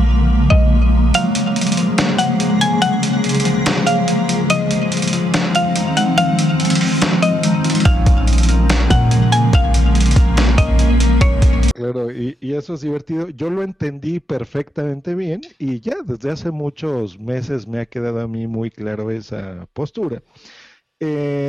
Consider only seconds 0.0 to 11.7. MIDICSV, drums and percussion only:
0, 0, Header, 1, 2, 480
1, 0, Start_track
1, 0, Tempo, 419580
1, 1306, Time_signature, 4, 2, 24, 8
1, 13399, End_track
2, 0, Start_track
2, 0, Title_t, "Drums"
2, 1307, Note_on_c, 9, 42, 75
2, 1421, Note_off_c, 9, 42, 0
2, 1545, Note_on_c, 9, 42, 76
2, 1660, Note_off_c, 9, 42, 0
2, 1787, Note_on_c, 9, 42, 55
2, 1847, Note_off_c, 9, 42, 0
2, 1847, Note_on_c, 9, 42, 53
2, 1907, Note_off_c, 9, 42, 0
2, 1907, Note_on_c, 9, 42, 53
2, 1967, Note_off_c, 9, 42, 0
2, 1967, Note_on_c, 9, 42, 53
2, 2029, Note_off_c, 9, 42, 0
2, 2029, Note_on_c, 9, 42, 69
2, 2144, Note_off_c, 9, 42, 0
2, 2265, Note_on_c, 9, 42, 70
2, 2270, Note_on_c, 9, 38, 120
2, 2380, Note_off_c, 9, 42, 0
2, 2385, Note_off_c, 9, 38, 0
2, 2506, Note_on_c, 9, 42, 66
2, 2621, Note_off_c, 9, 42, 0
2, 2745, Note_on_c, 9, 42, 76
2, 2860, Note_off_c, 9, 42, 0
2, 2989, Note_on_c, 9, 42, 71
2, 3103, Note_off_c, 9, 42, 0
2, 3227, Note_on_c, 9, 42, 74
2, 3342, Note_off_c, 9, 42, 0
2, 3467, Note_on_c, 9, 42, 82
2, 3581, Note_off_c, 9, 42, 0
2, 3707, Note_on_c, 9, 42, 57
2, 3766, Note_off_c, 9, 42, 0
2, 3766, Note_on_c, 9, 42, 54
2, 3827, Note_off_c, 9, 42, 0
2, 3827, Note_on_c, 9, 42, 53
2, 3887, Note_off_c, 9, 42, 0
2, 3887, Note_on_c, 9, 42, 52
2, 3950, Note_off_c, 9, 42, 0
2, 3950, Note_on_c, 9, 42, 68
2, 4064, Note_off_c, 9, 42, 0
2, 4187, Note_on_c, 9, 42, 75
2, 4192, Note_on_c, 9, 38, 109
2, 4302, Note_off_c, 9, 42, 0
2, 4307, Note_off_c, 9, 38, 0
2, 4427, Note_on_c, 9, 42, 66
2, 4542, Note_off_c, 9, 42, 0
2, 4666, Note_on_c, 9, 42, 78
2, 4780, Note_off_c, 9, 42, 0
2, 4909, Note_on_c, 9, 42, 69
2, 5024, Note_off_c, 9, 42, 0
2, 5147, Note_on_c, 9, 42, 75
2, 5261, Note_off_c, 9, 42, 0
2, 5385, Note_on_c, 9, 42, 84
2, 5499, Note_off_c, 9, 42, 0
2, 5626, Note_on_c, 9, 42, 53
2, 5686, Note_off_c, 9, 42, 0
2, 5686, Note_on_c, 9, 42, 54
2, 5746, Note_off_c, 9, 42, 0
2, 5746, Note_on_c, 9, 42, 54
2, 5806, Note_off_c, 9, 42, 0
2, 5806, Note_on_c, 9, 42, 51
2, 5868, Note_off_c, 9, 42, 0
2, 5868, Note_on_c, 9, 42, 73
2, 5983, Note_off_c, 9, 42, 0
2, 6106, Note_on_c, 9, 42, 71
2, 6111, Note_on_c, 9, 38, 119
2, 6220, Note_off_c, 9, 42, 0
2, 6225, Note_off_c, 9, 38, 0
2, 6347, Note_on_c, 9, 42, 69
2, 6461, Note_off_c, 9, 42, 0
2, 6585, Note_on_c, 9, 42, 75
2, 6699, Note_off_c, 9, 42, 0
2, 6828, Note_on_c, 9, 42, 72
2, 6943, Note_off_c, 9, 42, 0
2, 7066, Note_on_c, 9, 42, 76
2, 7181, Note_off_c, 9, 42, 0
2, 7306, Note_on_c, 9, 42, 83
2, 7420, Note_off_c, 9, 42, 0
2, 7548, Note_on_c, 9, 42, 39
2, 7607, Note_off_c, 9, 42, 0
2, 7607, Note_on_c, 9, 42, 50
2, 7667, Note_off_c, 9, 42, 0
2, 7667, Note_on_c, 9, 42, 57
2, 7727, Note_off_c, 9, 42, 0
2, 7727, Note_on_c, 9, 42, 67
2, 7790, Note_on_c, 9, 46, 49
2, 7841, Note_off_c, 9, 42, 0
2, 7904, Note_off_c, 9, 46, 0
2, 8026, Note_on_c, 9, 42, 75
2, 8031, Note_on_c, 9, 38, 109
2, 8141, Note_off_c, 9, 42, 0
2, 8146, Note_off_c, 9, 38, 0
2, 8266, Note_on_c, 9, 42, 66
2, 8380, Note_off_c, 9, 42, 0
2, 8505, Note_on_c, 9, 42, 79
2, 8619, Note_off_c, 9, 42, 0
2, 8746, Note_on_c, 9, 42, 60
2, 8805, Note_off_c, 9, 42, 0
2, 8805, Note_on_c, 9, 42, 56
2, 8866, Note_off_c, 9, 42, 0
2, 8866, Note_on_c, 9, 42, 54
2, 8926, Note_off_c, 9, 42, 0
2, 8926, Note_on_c, 9, 42, 57
2, 8986, Note_off_c, 9, 42, 0
2, 8986, Note_on_c, 9, 36, 123
2, 8986, Note_on_c, 9, 42, 77
2, 9100, Note_off_c, 9, 42, 0
2, 9101, Note_off_c, 9, 36, 0
2, 9225, Note_on_c, 9, 42, 80
2, 9226, Note_on_c, 9, 36, 91
2, 9340, Note_off_c, 9, 42, 0
2, 9341, Note_off_c, 9, 36, 0
2, 9466, Note_on_c, 9, 42, 54
2, 9526, Note_off_c, 9, 42, 0
2, 9526, Note_on_c, 9, 42, 53
2, 9587, Note_off_c, 9, 42, 0
2, 9587, Note_on_c, 9, 42, 52
2, 9647, Note_off_c, 9, 42, 0
2, 9647, Note_on_c, 9, 42, 53
2, 9709, Note_off_c, 9, 42, 0
2, 9709, Note_on_c, 9, 42, 71
2, 9823, Note_off_c, 9, 42, 0
2, 9947, Note_on_c, 9, 42, 71
2, 9952, Note_on_c, 9, 38, 114
2, 10061, Note_off_c, 9, 42, 0
2, 10067, Note_off_c, 9, 38, 0
2, 10185, Note_on_c, 9, 36, 84
2, 10187, Note_on_c, 9, 42, 68
2, 10299, Note_off_c, 9, 36, 0
2, 10301, Note_off_c, 9, 42, 0
2, 10425, Note_on_c, 9, 42, 74
2, 10539, Note_off_c, 9, 42, 0
2, 10668, Note_on_c, 9, 42, 69
2, 10782, Note_off_c, 9, 42, 0
2, 10906, Note_on_c, 9, 36, 118
2, 10906, Note_on_c, 9, 42, 75
2, 11020, Note_off_c, 9, 36, 0
2, 11020, Note_off_c, 9, 42, 0
2, 11145, Note_on_c, 9, 42, 79
2, 11259, Note_off_c, 9, 42, 0
2, 11385, Note_on_c, 9, 42, 54
2, 11446, Note_off_c, 9, 42, 0
2, 11446, Note_on_c, 9, 42, 55
2, 11506, Note_off_c, 9, 42, 0
2, 11506, Note_on_c, 9, 42, 52
2, 11566, Note_off_c, 9, 42, 0
2, 11566, Note_on_c, 9, 42, 55
2, 11626, Note_on_c, 9, 36, 97
2, 11629, Note_off_c, 9, 42, 0
2, 11629, Note_on_c, 9, 42, 72
2, 11740, Note_off_c, 9, 36, 0
2, 11743, Note_off_c, 9, 42, 0
2, 11866, Note_on_c, 9, 42, 76
2, 11871, Note_on_c, 9, 38, 115
2, 11981, Note_off_c, 9, 42, 0
2, 11986, Note_off_c, 9, 38, 0
2, 12105, Note_on_c, 9, 36, 84
2, 12106, Note_on_c, 9, 42, 69
2, 12219, Note_off_c, 9, 36, 0
2, 12220, Note_off_c, 9, 42, 0
2, 12345, Note_on_c, 9, 42, 75
2, 12459, Note_off_c, 9, 42, 0
2, 12588, Note_on_c, 9, 42, 69
2, 12702, Note_off_c, 9, 42, 0
2, 12826, Note_on_c, 9, 36, 119
2, 12826, Note_on_c, 9, 42, 73
2, 12940, Note_off_c, 9, 36, 0
2, 12940, Note_off_c, 9, 42, 0
2, 13066, Note_on_c, 9, 36, 93
2, 13066, Note_on_c, 9, 42, 78
2, 13180, Note_off_c, 9, 36, 0
2, 13180, Note_off_c, 9, 42, 0
2, 13307, Note_on_c, 9, 42, 54
2, 13399, Note_off_c, 9, 42, 0
2, 13399, End_track
0, 0, End_of_file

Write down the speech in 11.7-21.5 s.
claro, y, y eso es divertido. Yo lo entendí perfectamente bien y ya desde hace muchos meses me ha quedado a mí muy claro esa postura. Eh,